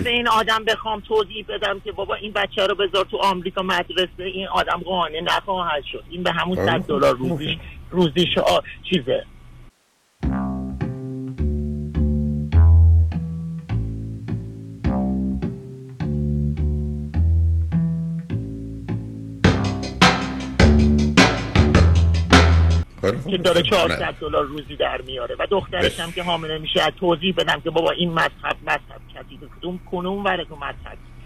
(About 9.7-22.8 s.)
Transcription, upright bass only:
10.23 10.68 C2 medium
10.81 11.26 C3 medium
11.38 11.84 D2 medium
11.95 12.41 D2 medium
12.52 12.98 E2 medium
13.12 13.57 E3 medium
13.69 14.15 A1 medium
14.28 14.73 A1 medium
14.84 15.30 C2 medium
15.42 15.88 C3 medium
16.00 16.45 D2 medium
16.57 17.03 D2 medium
17.14 17.60 E2 medium
17.72 18.18 E3 medium
18.30 18.75 A1 medium
18.88 19.33 A1 medium
19.45 19.90 C2 loud
20.03 20.48 C2 medium
20.60 21.05 D2 loud
21.18 21.48 A1 medium
21.56 21.71 D2 loud
21.74 22.20 E2 loud
22.30 22.76 E2 loud

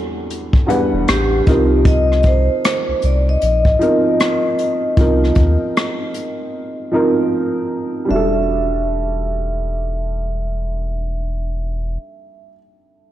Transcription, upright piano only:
0.00 0.66 E2 medium
0.00 1.48 F#3 medium
0.00 0.67 G3 medium
0.00 0.68 D4 medium
0.00 1.48 F#4 medium
0.00 1.48 A4 medium
0.66 1.45 E2 medium
0.66 1.46 G3 medium
0.66 1.46 D4 medium
0.66 1.47 B4 medium
0.66 1.46 F#5 medium
1.46 2.78 F3 medium
1.46 2.78 C4 medium
1.46 2.79 D#4 medium
1.46 2.79 A#4 medium
3.79 4.81 F3 medium
3.79 4.81 C4 medium
3.79 4.82 D#4 medium
3.79 4.82 A#4 medium
4.97 6.29 F3 medium
4.97 6.29 C4 medium
4.97 6.30 D#4 medium
4.97 6.30 A#4 medium
6.92 7.93 F3 medium
6.92 7.93 C4 medium
6.92 7.94 D#4 medium
6.92 7.94 A#4 medium
8.05 12.47 G3 medium
8.05 12.50 D4 medium
8.12 12.53 F#4 medium
8.12 12.57 A4 medium

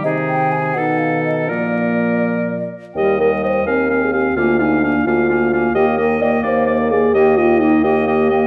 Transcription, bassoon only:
0.04 0.77 C3 soft
0.76 1.50 B2 soft
1.48 2.71 A#2 soft
2.95 3.58 D#2 soft
3.66 4.28 D#2 soft
4.37 4.98 D2 soft
5.06 5.67 D2 soft
5.74 6.36 D#2 medium
6.43 7.05 D#2 medium
7.14 7.75 D#2 medium
7.83 8.44 D#2 medium

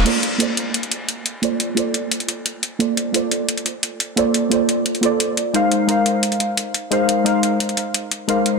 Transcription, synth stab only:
0.05 0.37 A#3 medium
0.05 0.38 F4 medium
0.05 0.38 A4 medium
0.05 0.38 C5 medium
0.05 0.39 D5 medium
0.38 1.40 A#3 medium
0.38 1.40 F4 medium
0.38 1.41 A4 medium
0.38 1.42 C5 medium
0.42 1.42 D5 medium
1.42 1.73 A#3 medium
1.42 1.75 F4 medium
1.42 1.75 A4 medium
1.42 1.76 C5 medium
1.42 1.76 D5 medium
1.75 2.77 A#3 medium
1.75 2.77 F4 medium
1.75 2.78 A4 medium
1.75 2.79 C5 medium
1.79 2.79 D5 medium
2.79 3.11 A#3 medium
2.79 3.12 F4 medium
2.79 3.12 A4 medium
2.79 3.13 C5 medium
2.79 3.13 D5 medium
3.12 4.14 A#3 medium
3.12 4.15 F4 medium
3.12 4.15 A4 medium
3.12 4.16 C5 medium
3.17 4.17 D5 medium
4.16 4.48 A#3 medium
4.16 4.49 F4 medium
4.16 4.50 A4 medium
4.16 4.50 C5 medium
4.16 4.50 D5 medium
4.50 5.00 A#3 medium
4.50 5.01 F4 medium
4.50 5.01 A4 medium
4.50 5.02 C5 medium
4.54 5.03 D5 medium
5.01 5.51 A#3 medium
5.01 5.52 F4 medium
5.01 5.53 A4 medium
5.01 5.53 C5 medium
5.05 5.54 D5 medium
5.53 5.86 G#3 medium
5.53 5.86 D#4 medium
5.53 5.87 A#4 medium
5.53 5.87 C5 medium
5.53 5.87 F5 loud
5.87 6.89 G#3 medium
5.87 6.89 D#4 medium
5.87 6.90 A#4 medium
5.87 6.90 C5 medium
5.91 6.91 F5 medium
6.91 7.22 G#3 medium
6.91 7.24 D#4 medium
6.91 7.24 A#4 medium
6.91 7.24 C5 medium
6.91 7.24 F5 medium
7.24 8.26 G#3 medium
7.24 8.26 D#4 medium
7.24 8.27 A#4 medium
7.24 8.27 C5 medium
7.28 8.28 F5 medium
8.28 8.58 G#3 medium
8.28 8.58 D#4 medium
8.28 8.58 A#4 medium
8.28 8.58 C5 medium
8.28 8.58 F5 medium

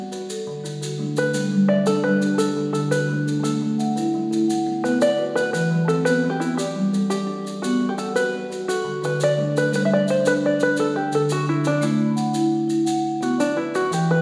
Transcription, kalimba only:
0.00 0.30 B3 medium
0.00 0.30 C4 medium
0.00 0.12 F#5 medium
0.12 0.64 B4 medium
0.47 0.82 D3 medium
0.64 1.17 E4 medium
0.81 1.15 A4 medium
0.99 1.34 A3 medium
1.17 1.69 A4 medium
1.34 1.69 D4 medium
1.51 1.87 G3 medium
1.70 2.22 D5 medium
1.87 2.39 A4 medium
2.04 2.39 G3 medium
2.22 2.74 G4 medium
2.57 2.91 D3 medium
2.75 3.27 E4 medium
2.93 3.26 A4 medium
3.11 3.45 A3 medium
3.27 3.79 A4 medium
3.45 3.79 D4 medium
3.61 3.96 A3 medium
3.79 4.31 E5 medium
3.96 4.48 B4 medium
4.14 4.49 A3 medium
4.31 4.83 A4 medium
4.66 5.01 B3 medium
4.83 5.36 C4 medium
5.01 5.35 F#5 medium
5.18 5.53 F#4 medium
5.36 5.89 F#5 medium
5.53 5.87 B4 medium
5.71 6.06 E3 medium
5.89 6.41 B4 medium
6.06 6.59 F#4 medium
6.23 6.58 E3 medium
6.40 6.93 E4 medium
6.75 7.10 G3 medium
6.93 7.46 A4 medium
7.10 7.44 D5 medium
7.27 7.62 D4 medium
7.45 7.98 D5 medium
7.63 7.98 G4 medium
7.80 8.15 B3 medium
7.98 8.51 F#5 medium
8.15 8.68 C4 medium
8.33 8.68 B3 medium
8.50 9.03 B4 medium
8.85 9.20 D3 medium
9.02 9.55 E4 medium
9.20 9.53 A4 medium
9.37 9.73 A3 medium
9.54 10.07 A4 medium
9.73 10.08 D4 medium

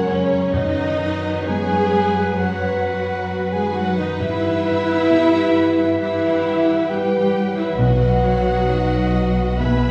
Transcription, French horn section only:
0.00 0.36 G#3 medium
0.00 0.36 A#4 medium
0.53 4.15 F#3 medium
0.53 4.15 B4 medium
4.20 7.62 E3 medium
4.20 9.56 B4 medium
7.79 9.56 F#3 medium
9.59 9.91 E3 medium
9.59 9.91 G#4 medium

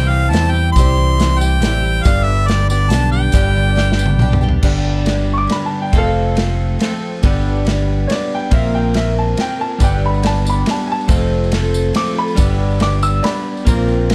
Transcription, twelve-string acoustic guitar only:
0.00 0.32 G3 medium
0.00 0.32 C4 medium
0.00 0.33 E4 medium
0.00 0.35 G4 medium
0.32 0.78 G3 medium
0.32 0.76 C4 medium
0.32 0.77 E4 medium
0.32 0.78 G4 medium
0.76 1.19 C3 medium
0.76 1.20 G3 medium
0.76 1.20 C4 medium
0.76 1.20 E4 medium
0.76 1.22 G4 medium
1.20 1.41 G3 medium
1.20 1.42 C4 medium
1.20 1.41 E4 medium
1.20 1.40 G4 medium
1.41 1.61 C4 soft
1.41 1.62 E4 soft
1.41 1.62 G4 medium
1.61 2.05 G3 medium
1.61 2.04 C4 medium
1.61 2.05 E4 medium
1.61 2.05 G4 medium
2.04 2.48 G2 medium
2.04 2.48 D3 medium
2.04 2.48 G3 medium
2.04 2.49 B3 medium
2.04 2.50 D4 medium
2.04 2.51 G4 medium
2.48 2.70 G3 medium
2.48 2.71 B3 medium
2.48 2.71 D4 medium
2.48 2.69 G4 medium
2.70 2.90 G3 soft
2.70 2.91 B3 soft
2.70 2.92 D4 medium
2.70 2.92 G4 soft
2.91 3.34 G3 medium
2.91 3.35 B3 medium
2.91 3.35 D4 medium
2.91 3.35 G4 medium
3.34 3.78 G2 medium
3.34 3.78 D3 medium
3.34 3.74 G3 medium
3.34 3.75 B3 medium
3.34 3.76 D4 medium
3.34 3.76 G4 loud
3.75 4.18 G3 medium
3.75 4.18 B3 medium
3.75 4.20 D4 medium
3.75 4.21 G4 medium
4.19 4.42 G3 medium
4.19 4.42 B3 medium
4.19 4.41 D4 medium
4.19 4.40 G4 medium
4.41 4.63 G3 soft
4.41 4.63 B3 soft
4.41 4.63 D4 soft
4.41 4.64 G4 medium
4.63 5.07 G2 medium
4.63 5.07 D3 medium
4.63 5.04 G3 medium
4.63 5.05 B3 medium
4.63 5.07 D4 medium
4.63 5.07 G4 medium
5.06 5.46 G3 medium
5.06 5.48 B3 medium
5.06 5.48 D4 medium
5.06 5.49 G4 medium
5.47 5.92 G3 medium
5.47 5.93 B3 medium
5.47 5.94 D4 medium
5.47 5.94 G4 medium
5.93 6.37 F2 medium
5.93 6.37 C3 medium
5.93 6.34 F3 medium
5.93 6.36 A3 medium
5.93 6.36 C4 medium
5.93 6.37 A4 medium
6.35 6.78 F3 medium
6.35 6.79 A3 medium
6.35 6.80 C4 medium
6.35 6.80 A4 medium
6.79 7.22 F3 medium
6.79 7.23 A3 medium
6.79 7.24 C4 medium
6.79 7.24 A4 medium
7.23 7.66 G2 medium
7.23 7.66 D3 medium
7.23 7.63 G3 medium
7.23 7.65 B3 medium
7.23 7.66 D4 medium
7.23 7.67 G4 loud
7.65 8.08 G3 medium
7.65 8.09 B3 medium
7.65 8.10 D4 medium
7.65 8.11 G4 medium
8.09 8.52 G3 medium
8.09 8.52 B3 medium
8.09 8.52 D4 medium
8.09 8.53 G4 medium
8.51 8.95 A#2 medium
8.51 8.92 F3 medium
8.51 8.94 A#3 medium
8.51 8.95 C4 medium
8.51 8.95 A#4 medium
8.94 9.36 F3 soft
8.94 9.38 A#3 medium
8.94 9.38 C4 medium
8.94 9.39 A#4 medium
9.37 9.59 F3 medium
9.37 9.60 A#3 medium
9.37 9.60 C4 medium
9.37 9.58 A#4 medium
9.59 9.81 A#3 soft
9.59 9.82 C4 soft
9.59 9.81 A#4 soft
9.81 10.24 G2 medium
9.81 10.24 D3 medium
9.81 10.21 G3 medium
9.81 10.22 B3 medium
9.81 10.22 D4 medium
9.81 10.23 G4 medium
10.22 10.45 G3 medium
10.22 10.45 B3 medium
10.22 10.45 D4 medium
10.22 10.44 G4 medium
10.45 10.65 G3 soft
10.45 10.67 B3 soft
10.45 10.67 D4 soft
10.45 10.67 G4 medium
10.66 11.08 G3 medium
10.66 11.08 B3 medium
10.66 11.09 D4 medium
10.66 11.10 G4 medium
11.08 11.52 F2 medium
11.08 11.52 C3 medium
11.08 11.50 F3 medium
11.08 11.52 A3 medium
11.08 11.52 C4 medium
11.08 11.53 A4 medium
11.52 11.92 F3 medium
11.52 11.93 A3 medium
11.52 11.95 C4 medium
11.52 11.95 A4 medium
11.93 12.16 F3 medium
11.93 12.16 A3 medium
11.93 12.15 C4 medium
11.93 12.14 A4 medium
12.15 12.36 F3 soft
12.15 12.37 A3 soft
12.15 12.38 C4 soft
12.15 12.37 A4 soft
12.36 12.80 G2 medium
12.36 12.81 D3 medium
12.36 12.78 G3 medium
12.36 12.79 B3 medium
12.36 12.80 D4 medium
12.36 12.81 G4 medium
12.79 13.21 G3 medium
12.79 13.23 B3 medium
12.79 13.23 D4 medium
12.79 13.25 G4 medium
13.23 13.66 G3 medium
13.23 13.67 B3 medium
13.23 13.67 D4 medium
13.23 13.68 G4 medium
13.67 14.10 A#2 medium
13.67 14.09 F3 medium
13.67 14.10 A#3 medium
13.67 14.11 C4 medium
13.67 14.11 A#4 medium
14.10 14.15 F3 medium
14.10 14.15 A#3 medium
14.10 14.15 C4 medium

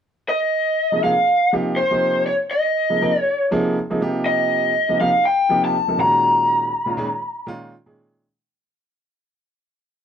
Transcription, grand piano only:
0.92 0.99 C3 medium
0.92 0.99 F3 medium
0.92 1.00 A#3 medium
0.92 1.00 D#4 medium
0.92 1.00 G#4 medium
1.03 1.12 C3 medium
1.03 1.12 F3 medium
1.03 1.13 A#3 medium
1.03 1.13 D#4 medium
1.03 1.13 G#4 medium
1.17 1.22 D#4 soft
1.17 1.23 G#4 soft
1.53 1.77 C3 medium
1.53 1.77 F3 medium
1.53 1.77 A#3 medium
1.53 1.77 D#4 medium
1.53 1.78 G4 medium
1.90 2.27 C3 medium
1.90 2.27 F3 medium
1.90 2.27 A#3 medium
1.90 2.27 D#4 medium
1.90 2.27 G4 medium
2.90 2.97 C3 medium
2.90 2.97 F3 medium
2.90 2.98 A#3 medium
2.90 2.98 D#4 medium
2.90 2.98 G#4 medium
3.01 3.10 C3 medium
3.01 3.10 F3 medium
3.01 3.11 A#3 medium
3.01 3.11 D#4 medium
3.01 3.11 A#4 medium
3.16 3.21 D#4 soft
3.16 3.21 G#4 soft
3.51 3.75 C3 medium
3.51 3.76 F3 medium
3.51 3.76 A#3 medium
3.51 3.76 D#4 medium
3.51 3.76 G#4 loud
3.90 4.00 C3 medium
3.90 4.00 F3 medium
3.90 4.00 A#3 medium
3.90 4.01 D#4 medium
3.90 4.01 G#4 medium
4.01 4.71 C3 medium
4.01 4.71 F3 medium
4.01 4.71 A#3 medium
4.01 4.71 D#4 medium
4.01 4.71 G4 medium
4.89 4.96 C3 medium
4.89 4.96 F3 medium
4.89 4.96 A#3 medium
4.89 4.96 D#4 medium
4.89 4.97 G4 medium
5.00 5.09 C3 medium
5.00 5.09 F3 medium
5.00 5.09 A#3 medium
5.00 5.09 D#4 medium
5.00 5.09 G4 medium
5.14 5.19 D#4 soft
5.14 5.20 G4 soft
5.49 5.74 C3 medium
5.49 5.74 F3 medium
5.49 5.74 A#3 medium
5.49 5.74 D#4 medium
5.49 5.74 G4 medium
5.87 5.99 C3 medium
5.87 5.99 F3 medium
5.87 5.99 A#3 medium
5.87 5.99 D#4 medium
5.87 5.99 A4 medium
5.98 6.69 A#2 medium
5.98 6.69 D#3 medium
5.98 6.69 G#3 medium
5.98 6.69 C#4 medium
5.98 6.69 F#4 medium
6.86 6.94 A#2 medium
6.86 6.94 D#3 medium
6.86 6.94 G#3 medium
6.86 6.94 C#4 medium
6.86 6.95 F4 medium
6.97 7.07 A#2 loud
6.97 7.07 D#3 medium
6.97 7.07 G#3 medium
6.97 7.07 C#4 loud
6.97 7.07 G#4 loud
7.10 7.17 C#4 soft
7.10 7.17 F4 soft
7.47 7.72 A#2 loud
7.47 7.72 D#3 loud
7.47 7.72 G#3 medium
7.47 7.73 C#4 medium
7.47 7.73 F4 loud
7.86 8.23 A#2 medium
7.86 8.23 D#3 medium
7.86 8.23 G#3 medium
7.86 8.23 C#4 medium
7.86 8.23 G#4 medium

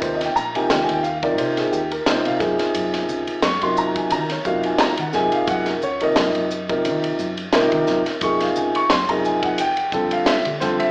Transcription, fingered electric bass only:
0.02 0.28 D#2 loud
0.36 0.51 A#1 medium
0.56 muted fingered electric bass stroke soft
0.71 0.85 D#2 medium
0.90 1.38 D#2 medium
1.38 1.65 C3 medium
1.73 1.99 D#2 medium
2.26 2.38 C3 medium
2.41 2.55 F#2 medium
2.75 3.02 F#2 medium
3.09 3.24 C#2 medium
3.28 muted fingered electric bass stroke soft
3.43 3.58 F#2 medium
3.62 4.13 F#2 medium
4.11 4.37 D#3 medium
4.45 4.71 F#2 medium
4.99 5.11 D#3 medium
5.14 5.29 F#2 medium
5.48 5.74 F#2 loud
5.83 5.97 C#2 medium
6.02 muted fingered electric bass stroke soft
6.16 6.31 F#2 medium
6.35 6.86 F#2 medium
6.85 7.11 D#3 medium
7.19 7.45 F#2 medium
7.72 7.84 D#3 medium
7.88 8.02 F#2 medium
8.21 8.48 F#2 loud
8.57 8.71 C#2 medium
8.76 muted fingered electric bass stroke soft
8.91 9.05 F#2 medium
9.09 9.59 F#2 medium
9.59 9.85 F2 loud
9.92 10.18 F2 medium
10.46 10.58 D3 medium
10.62 10.76 F2 medium

